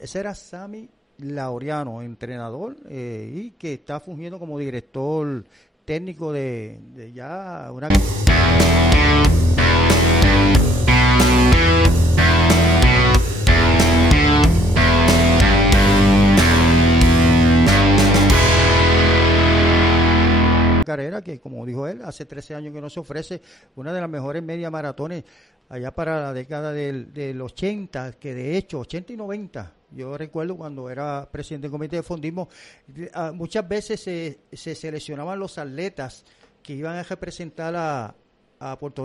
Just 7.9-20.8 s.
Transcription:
7.95 kick, open hi-hat
8.27 picked electric bass E1, overdriven electric guitar E2, kick
8.59 snare, open hi-hat
8.92 picked electric bass D2, overdriven electric guitar D3, kick
9.25 picked electric bass E1, overdriven electric guitar E2, kick, open hi-hat
9.57 picked electric bass E1, overdriven electric guitar E2
9.89 snare, open hi-hat
10.22 picked electric bass G1, overdriven electric guitar G2, kick
10.54 picked electric bass E1, overdriven electric guitar E2, kick, open hi-hat
10.88 picked electric bass B1, overdriven electric guitar B2
11.19 snare, open hi-hat
11.52 picked electric bass E2, overdriven electric guitar E3, kick
11.85 picked electric bass E1, overdriven electric guitar E2, kick, open hi-hat
12.17 picked electric bass E1, overdriven electric guitar E2
12.49 snare, open hi-hat
12.82 picked electric bass B1, overdriven electric guitar B2, kick
13.14 kick, open hi-hat
13.47 picked electric bass E1, overdriven electric guitar E2, kick
13.79 snare, open hi-hat
14.11 picked electric bass D2, overdriven electric guitar D3, kick
14.44 picked electric bass E1, overdriven electric guitar E2, kick, open hi-hat
14.77 picked electric bass E1, overdriven electric guitar E2
15.08 snare, open hi-hat
15.40 picked electric bass G1, overdriven electric guitar G2, kick
15.72 picked electric bass G1, overdriven electric guitar G2, kick, open hi-hat
16.37 picked electric bass E1, overdriven electric guitar E2, snare, open hi-hat
17.01 kick, open hi-hat
17.67 picked electric bass G1, overdriven electric guitar G2, snare
17.98 snare
18.14 snare
18.30 picked electric bass E1, overdriven electric guitar E3 G#3 B3, kick, crash
18.34 overdriven electric guitar E4

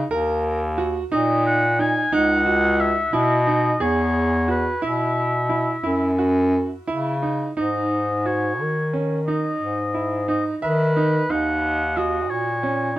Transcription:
0.11 bass clarinet D#2, grand piano A#4
0.78 grand piano F#4
1.12 bass clarinet A#2, grand piano D#4, oboe D#5
1.47 oboe F#5
1.79 grand piano D#4, oboe G#5
2.12 bass clarinet C#2, grand piano D#4, oboe F#5
2.46 grand piano F#4
2.81 oboe E5
3.13 bass clarinet B2, grand piano E4, oboe D#5
3.47 grand piano D#4
3.80 bass clarinet E2, grand piano G#4, oboe C#5
4.48 grand piano F#4, oboe B4
4.82 bass clarinet B2, grand piano E4, oboe E5
5.49 grand piano E4
5.83 bass clarinet F#2, grand piano E4
6.18 grand piano F#4
6.87 bass clarinet C#3, grand piano E4
7.22 grand piano D#4
7.57 bass clarinet G#2, grand piano D#4, oboe D#5
8.25 grand piano F#4, oboe C#5
8.61 bass clarinet D#3
8.93 grand piano C#4
9.27 grand piano D#4, oboe D#5
9.61 bass clarinet G#2
9.94 grand piano E4
10.28 grand piano D#4, oboe D#5
10.62 bass clarinet D#3, oboe B4, grand piano E5
10.97 grand piano D#4
11.30 bass clarinet D#2, grand piano D#4, oboe F#5
11.97 grand piano F#4, oboe D#5
12.30 bass clarinet A#2, oboe C#5
12.63 grand piano C#4

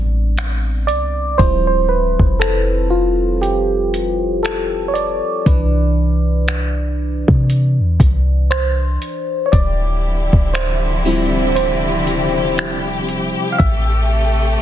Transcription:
Already playing: 808-style bass A1
0.38 finger snap, closed hi-hat
0.87 808-style bass C2, fm electric piano D5, closed hi-hat
1.38 808-style bass D1, fm electric piano F3 G3 C4 E4 C5, kick, closed hi-hat
1.67 fm electric piano C5
1.89 fm electric piano B4
2.19 808-style bass F1, kick
2.40 fm electric piano A4, finger snap, closed hi-hat
2.90 fm electric piano F4
3.42 fm electric piano G4, closed hi-hat
3.94 closed hi-hat
4.43 fm electric piano A4, finger snap, closed hi-hat
4.88 fm electric piano C#5
4.94 fm electric piano D5, closed hi-hat
5.46 808-style bass C2, fm electric piano E3 D4 B4, kick, closed hi-hat
6.48 finger snap, closed hi-hat
7.28 808-style bass C3, kick
7.50 closed hi-hat
7.79 808-style bass E2
8.00 808-style bass C2, kick, closed hi-hat
8.51 fm electric piano C5, finger snap, closed hi-hat
9.02 closed hi-hat
9.46 fm electric piano C#5
9.52 808-style bass D1, string section C3 D3 F3 E4 G4, fm electric piano D5, kick, closed hi-hat
10.33 808-style bass D1, kick
10.53 fm electric piano C5, finger snap, closed hi-hat
11.05 fm electric piano F3 G3 C4 E4
11.55 fm electric piano C5, closed hi-hat
12.07 closed hi-hat
12.58 finger snap, closed hi-hat
13.09 closed hi-hat
13.52 fm electric piano F5
13.58 808-style bass A1, string section A3, fm electric piano E5, kick, closed hi-hat

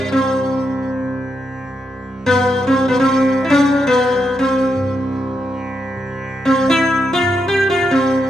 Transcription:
Already playing: tanpura C2 G2 C3
0.12 sitar C4
0.41 tanpura C3
1.03 tanpura C3
1.65 tanpura C2
2.25 tanpura G2, sitar B3
2.67 sitar C4
2.88 tanpura C3, sitar B3
3.00 sitar C4
3.45 sitar E4
3.50 tanpura C3, sitar C#4
3.87 sitar B3
4.12 tanpura C2
4.39 sitar C4
4.75 tanpura G2
5.37 tanpura C3
5.96 tanpura C3
6.45 sitar C4
6.60 tanpura C2
6.70 sitar E4
7.13 sitar F4
7.22 tanpura G2
7.48 sitar G4
7.70 sitar F4
7.82 tanpura C3
7.91 sitar C4

